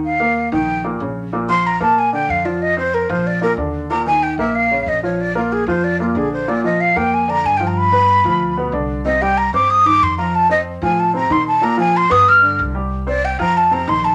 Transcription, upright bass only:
\new Staff \with { instrumentName = "Upright bass" } { \clef bass \time 4/4 \key ees \major \tempo 4 = 187 ees,4. bes,,4. bes,,4~ | bes,,4. bes,4. f,4~ | f,4. bes,,4. ees,4~ | ees,4. bes,,4. bes,,4~ |
bes,,4. f,4. bes,,4~ | bes,,4. f,4. g,4~ | g,4. d,4. c,4~ | c,4. g,4. f,4~ |
f,4. a,4. bes,4~ | bes,4. g,4. c,4~ | c,4. f,4. bes,,4 | }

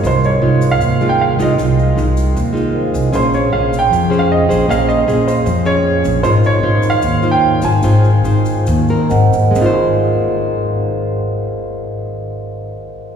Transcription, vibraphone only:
\new Staff \with { instrumentName = "Vibraphone" } { \time 4/4 \key aes \major \tempo 4 = 154 << { r1 | r2. f''8 aes''8 | r1 | r1 |
r1 | r2. aes''4 | r1 | r1 | } \\ { <bes' ees'' f'' c'''>1~ | <bes' ees'' f'' c'''>2. <bes' c'' ees'' f''>4 | <aes' f'' c'''>1~ | <aes' f'' c'''>1 |
<bes' ees'' f'' c'''>1~ | <bes' ees'' f'' c'''>2. <bes' c'' ees'' ges''>4 | <bes' c'' ees'' f''>1~ | <bes' c'' ees'' f''>1 | } >> }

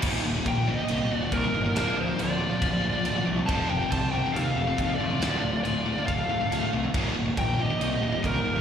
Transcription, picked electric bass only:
\new Staff \with { instrumentName = "Picked electric bass" } { \clef bass \time 4/4 \key ees \lydian \tempo 4 = 139 ees,,8 ees,,8 bes,,4 c,8 ees,,8 c,8 g,,8 | d,,8 d,,8 d,,4 d,,4 d,,8 c,8 | f,,8 f,,8 c,4 ees,8 f,,8 ees,8 a,,8 | d,,8 d,,8 d,,4 d,,4 d,,8 c,8 |
ees,,8 ees,,8 bes,,4 c,8 ees,,8 c,8 ees,,8 | }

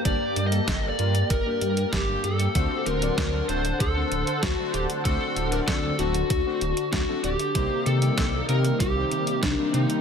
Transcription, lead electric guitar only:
\new Staff \with { instrumentName = "Lead electric guitar" } { \time 4/4 \key d \phrygian \tempo 4 = 96 \tuplet 3/2 { d''4 ees''8~ ees''8 d''4 } bes'4 g'8 a'8~ | a'8 bes'4 c''8 a'4 fis'8 g'8 | a'8. bes'16 a'8 fis'4. fis'8 g'8~ | g'8 a'4 bes'8 g'4 d'8 ees'8 | }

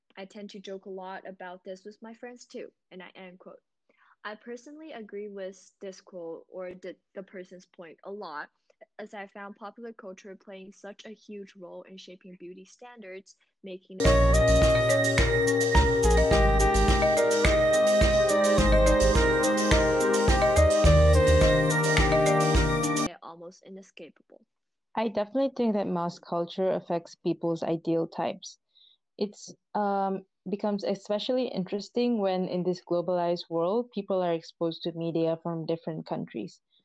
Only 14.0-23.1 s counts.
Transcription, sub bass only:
\new Staff \with { instrumentName = "Sub bass" } { \clef bass \time 4/4 \key ees \major \tempo 4 = 106 bes,,8 r16 bes,,16 r2 des,16 r16 bes,,16 r16 | aes,,8 r16 aes,,16 r2. | aes,,8 r16 aes,,16 r2 r8 ees,16 r16 | ees,8 r16 ees,16 r2. | }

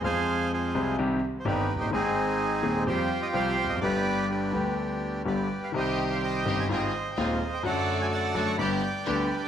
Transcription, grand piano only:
\new Staff \with { instrumentName = "Grand piano" } { \clef bass \time 4/4 \key c \minor \tempo 4 = 127 <f, f aes c' aes'>4. <c, c f aes c' aes'>8 <c, c ees g c' g'>8 r8 <g,, g, ees g c' g'>8 r32 f,,32 fis,,32 g,,32 | <aes,, aes, ees aes c' aes'>4. <ees,, ees, ees aes c' aes'>8 <f, f g c' g'>8 r8 <c, c f g c' g'>8 r32 e,32 f,32 fis,32 | <g,, g, d g b g'>4. <d, d g b g'>4. <g,, g, d g b g'>8 r8 | <c, c ees g c' g'>4. <g,, g, ees g c' g'>8 <aes,, aes, ees aes c' f'>8 r8 <ees,, ees, ees aes c' f'>8 r8 |
<fis, d fis a fis'>4. <fis, d fis a fis'>8 <g,, g, d g b g'>8 r8 <d, d g b g'>8 r8 | }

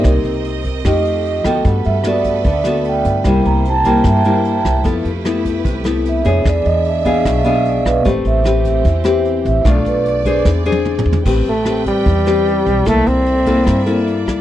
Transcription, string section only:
\new Staff \with { instrumentName = "String section" } { \time 4/4 \key a \minor \tempo 4 = 150 << { ees''1 | b'1 | c''1 | <a b'>1 |
e''1 | c'1 | d''1 | g''1 |
<bes e''>1 | } \\ { <c' bes'>2 <a g'>2 | <a a'>1 | <bes e'>1 | g'1 |
<d' gis'>1 | g'1 | a'2 <bis gis'>2 | <c' b'>1 |
<a' d''>1 | } >> }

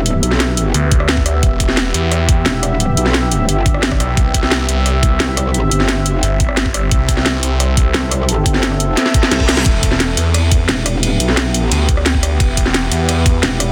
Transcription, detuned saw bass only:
\new Staff \with { instrumentName = "Detuned saw bass" } { \clef bass \time 4/4 \key e \minor \tempo 4 = 175 r2 d,2 | e,,4. e,4. r4 | r2. r8 b,,8 | c,4. c,4. r4 |
r2 g,,2 | c,4. c,4. r4 | r1 | e,,4. e,4. r4 |
r2 d,2 | e,,4. e,4. r4 | }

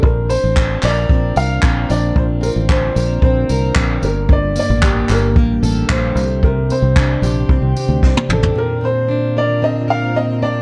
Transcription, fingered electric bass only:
\new Staff \with { instrumentName = "Fingered electric bass" } { \clef bass \time 4/4 \key bes \major \tempo 4 = 113 bes,,8. a,,8. bes,,8 bes,,8 c,8 bes,,8 bes,,8 | bes,,8. a,,8. bes,,8 bes,,8 c,8 bes,,8 g,,8~ | g,,8. a,,8. g,,8 a,,8 a,,8 bes,,8 c,8~ | c,8. c,8. bes,,8 c,16 c,16 r16 d,16 c,16 r16 a,,8 |
r1 | }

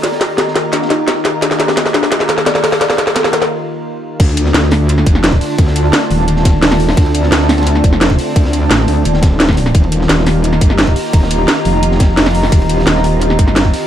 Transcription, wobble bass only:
\new Staff \with { instrumentName = "Wobble bass" } { \clef bass \time 4/4 \key d \phrygian \tempo 4 = 173 r1 | r1 | r1 | d,4 d,4. f,,4 r8 |
d,4 r8 ees,,2~ ees,,8 | d,4 d,4. f,,4 r8 | d,4 a,,8 d,8 ees,,2 | ees,,4 ees,,4. g,,4 r8 |
ees,,4 r8 f,,2~ f,,8 | ees,,4 ees,,4. g,,4 r8 | }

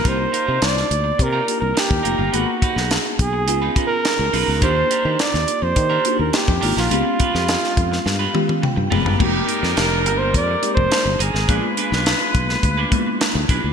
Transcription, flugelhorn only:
\new Staff \with { instrumentName = "Flugelhorn" } { \time 4/4 \key f \dorian \tempo 4 = 105 c''4 d''4 \tuplet 3/2 { bes'4 bes'8 } g'4 | ges'4 r8 aes'8~ \tuplet 3/2 { aes'8. r16 bes'8~ } bes'4 | c''4 d''8. c''4 bes'16 g'8. f'16~ | f'2.~ f'8 r8 |
g'4 \tuplet 3/2 { bes'4 c''8 d''4 c''8~ } c''8 aes'8~ | aes'8 r2. r8 | }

